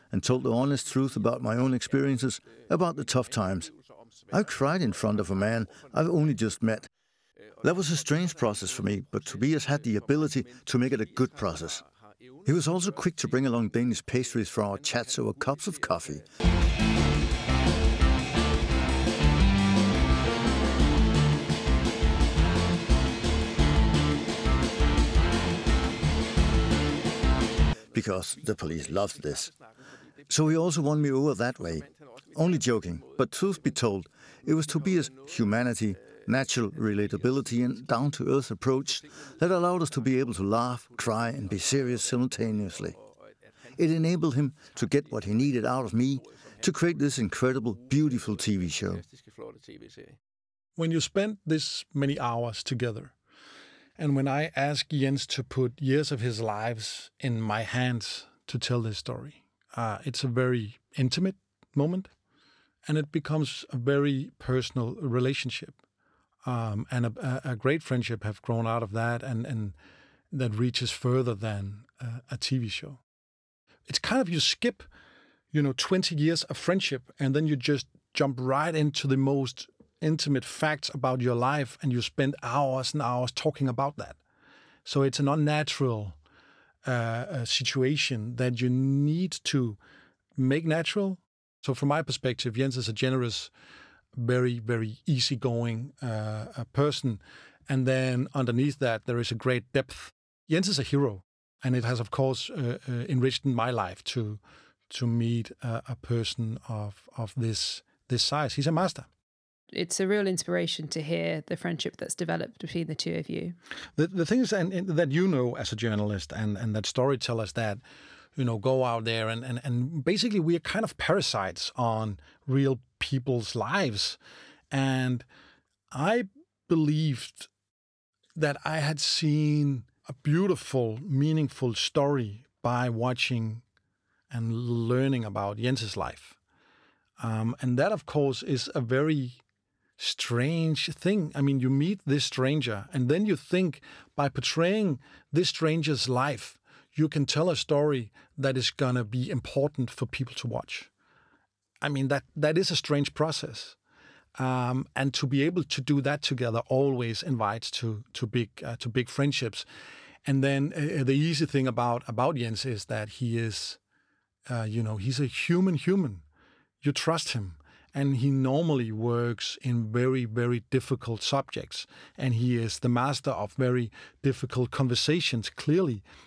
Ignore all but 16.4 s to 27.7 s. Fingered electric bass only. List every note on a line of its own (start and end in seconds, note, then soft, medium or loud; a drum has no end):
16.45 16.60 F1 medium
16.62 muted fingered electric bass stroke soft
16.81 16.96 A1 medium
16.96 17.12 D1 medium
17.14 muted fingered electric bass stroke soft
17.49 17.65 C2 loud
17.66 17.82 D1 medium
18.02 18.18 C2 loud
18.20 muted fingered electric bass stroke soft
18.37 18.52 D2 loud
18.54 muted fingered electric bass stroke soft
18.71 18.86 C2 loud
18.87 19.04 C2 medium
19.23 19.39 D2 loud
19.41 19.89 G2 loud
19.93 20.25 C2 medium
20.28 20.44 A#2 loud
20.46 20.78 C2 medium
20.80 20.96 D1 medium
20.98 21.14 A1 medium
21.15 21.31 D2 medium
21.32 muted fingered electric bass stroke soft
21.52 muted fingered electric bass stroke soft
21.67 21.83 C2 loud
21.86 muted fingered electric bass stroke soft
22.03 22.19 D1 medium
22.20 muted fingered electric bass stroke soft
22.37 22.69 F1 medium
22.73 muted fingered electric bass stroke soft
22.91 23.06 C2 medium
23.06 muted fingered electric bass stroke soft
23.24 23.40 D1 medium
23.60 23.75 D1 medium
23.77 23.92 A1 medium
23.94 24.10 D2 loud
24.11 muted fingered electric bass stroke soft
24.28 muted fingered electric bass stroke soft
24.46 24.62 C2 medium
24.64 muted fingered electric bass stroke soft
24.80 24.96 D1 medium
24.98 muted fingered electric bass stroke soft
25.16 25.48 F1 medium
25.49 muted fingered electric bass stroke soft
25.67 25.83 C2 medium
25.84 muted fingered electric bass stroke soft
26.01 26.18 D1 medium
26.37 26.53 D1 medium
26.54 26.70 A1 medium
26.71 26.87 D2 loud
26.89 muted fingered electric bass stroke soft
27.05 muted fingered electric bass stroke soft
27.23 27.40 C2 loud
27.41 muted fingered electric bass stroke soft
27.58 27.73 D1 medium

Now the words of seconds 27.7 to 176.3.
because the police loved this. So he also won me over that way. Only joking, but truth be told, it was Tobias' humanity, natural relatability, and down to earth approach that allowed us to be able to laugh, cry, and be serious simultaneously. It enabled him to get what he needed out of me to create this incredible, beautiful TV show. When you spend this many hours together, and when I ask Jens to put years of his lives in my hands to tell this story, uh, it's a very intimate moment, and it becomes a very personal relationship. Um, and a, a, great friendship have grown out of that, and, and that reaches further than a TV show. It's kind of you skip, you know, 20 years of friendship, and then you just jump right into the most intimate facts about your life and you spend hours and hours talking about that. So it's an unnatural uh, situation that you need to make natural. So, from my perspective, Jens is a generous, very, very easygoing uh, person. And then underneath that, there is a great depth. Jens is a hero. And it has, of course, uh, uh, enriched my life to to meet a, a person of of this this size. He's a master it's a real inspiration to hear the friendship that's developed between the two of you. The the things that you know as a journalist and and that storytellers that you know go out there and and and basically we are kind of parasites on real people's lives, and I believed that I had seen a beautiful, meaningful story by watching and learning about Jens's life. Um, and that, of course, is a very strange thing. I mean, you meet this stranger, and then you think by portraying this stranger's life, you can tell a story that is going to be important for people to watch. I mean, that, that is a strange process. Um, and to be able to do that together always invites to to big uh, to big friendships. And then uh, the easy thing about about Jens is that he is, uh, you know, he's a human human. You trust him and he normally works in very, very difficult subjects. And he is the master of very difficult conversations, clearly,